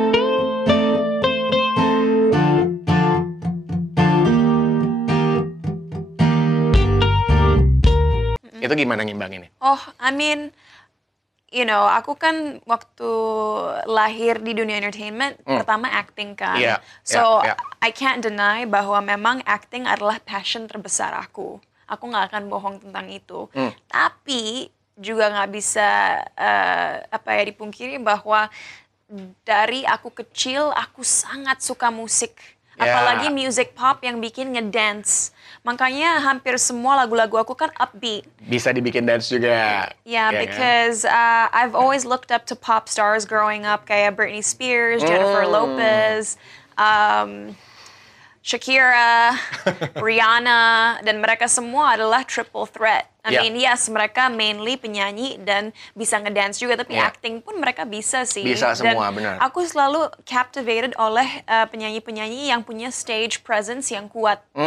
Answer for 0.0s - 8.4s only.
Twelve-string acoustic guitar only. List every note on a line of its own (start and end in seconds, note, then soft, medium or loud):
0.00 0.38 A3 soft
0.00 0.39 C4 soft
0.00 0.39 D#4 medium
0.00 0.68 A4 medium
0.38 0.62 A3 soft
0.38 0.63 C4 soft
0.66 0.93 A3 medium
0.66 0.95 C4 medium
0.66 0.95 D#4 medium
0.66 0.96 A4 medium
0.95 1.18 A3 soft
0.95 1.19 C4 soft
1.22 1.45 A3 soft
1.22 1.47 C4 medium
1.49 1.73 A3 soft
1.49 1.74 C4 soft
1.76 2.32 A3 medium
1.76 2.32 C4 medium
1.76 2.33 D#4 medium
1.76 2.33 A4 medium
2.32 2.58 D3 medium
2.32 2.60 F3 medium
2.32 2.60 D4 medium
2.32 2.61 F4 medium
2.32 2.61 A4 medium
2.59 2.83 D3 soft
2.59 2.84 F3 soft
2.87 3.13 D3 medium
2.87 3.16 F3 medium
2.87 3.16 D4 medium
2.87 3.16 F4 medium
2.87 3.16 A4 medium
3.14 3.38 D3 soft
3.14 3.39 F3 soft
3.42 3.66 D3 medium
3.42 3.67 F3 medium
3.69 3.93 D3 soft
3.69 3.95 F3 soft
3.97 4.25 D3 medium
3.97 4.25 F3 medium
3.97 4.25 D4 medium
3.97 4.25 F4 medium
3.97 4.24 A4 medium
4.25 4.79 D#3 medium
4.25 4.83 G3 medium
4.25 5.09 A#3 medium
4.25 4.81 D#4 medium
4.25 5.09 G4 medium
4.80 5.04 D#3 soft
4.80 5.05 G3 medium
5.08 5.34 D#3 medium
5.08 5.36 G3 medium
5.08 5.36 A#3 medium
5.08 5.36 D#4 medium
5.08 5.37 G4 medium
5.35 5.59 D#3 soft
5.35 5.60 G3 medium
5.64 5.87 D#3 medium
5.64 5.88 G3 medium
5.92 6.15 D#3 soft
5.92 6.16 G3 medium
6.19 6.74 D#3 medium
6.19 6.74 G3 medium
6.19 6.74 A#3 medium
6.19 6.75 D#4 medium
6.19 6.75 G4 medium
6.75 6.99 G2 medium
6.75 7.01 D3 medium
6.75 7.02 G3 medium
6.75 7.02 A#3 medium
6.75 7.03 D4 medium
6.75 7.03 G4 medium
7.00 7.24 G2 soft
7.00 7.25 D3 soft
7.00 7.25 G3 soft
7.28 7.56 G2 medium
7.28 7.56 D3 medium
7.28 7.57 G3 medium
7.28 7.57 A#3 medium
7.28 7.57 D4 medium
7.28 7.57 G4 medium
7.57 7.80 G2 soft
7.57 7.80 D3 soft
7.57 7.81 G3 soft
7.83 8.07 G2 soft
7.83 8.08 D3 medium
7.83 8.08 G3 medium
8.11 8.35 G2 soft
8.11 8.35 D3 soft
8.11 8.36 G3 soft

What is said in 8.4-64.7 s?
Itu gimana ngimbanginnya? Oh, I mean, you know, aku kan waktu lahir di dunia entertainment pertama acting kan. Iya, So iya, iya. I can't deny bahwa memang acting adalah passion terbesar aku. Aku nggak akan bohong tentang itu. Hmm. Tapi juga nggak bisa eh, apa ya dipungkiri bahwa dari aku kecil aku sangat suka musik. Ya. Apalagi music pop yang bikin ngedance. Makanya hampir semua lagu-lagu aku kan upbeat. Bisa dibikin dance juga. Yeah, ya kan? because uh, I've always looked up to pop stars growing up, kayak Britney Spears, Jennifer Mm. Lopez, um, Shakira, Rihanna, dan mereka semua adalah triple threat. I Yeah. mean, yes, mereka mainly penyanyi dan bisa ngedance juga, tapi Yeah. acting pun mereka bisa sih. Bisa Dan semua, benar. Aku selalu captivated oleh uh, penyanyi-penyanyi yang punya stage presence yang kuat.